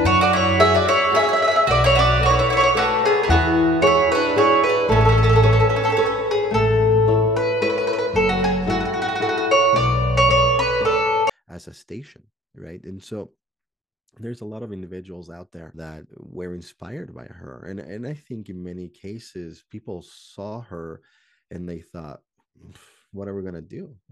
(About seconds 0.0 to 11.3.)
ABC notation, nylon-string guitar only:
X:1
M:3/4
L:1/8
Q:"Swing" 1/4=112
K:A
V:1 name="Nylon-string guitar"
F,2 [FGc]2 [FGc]2 | B,2 [ABd]2 [ABd]2 | E,2 [EFG]2 [EFG]2 | A,2 [ABc]2 [ABc]2 |
A,2 [EAc]2 [EAc]2 | F,2 [EFA]2 [EFA]2 | B,2 [ABd]2 [ABd]2 |]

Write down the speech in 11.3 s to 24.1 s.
as a station right? And so there's a lot of individuals out there that were inspired by her. And and i think in many cases people saw her and they thought what are we going to do?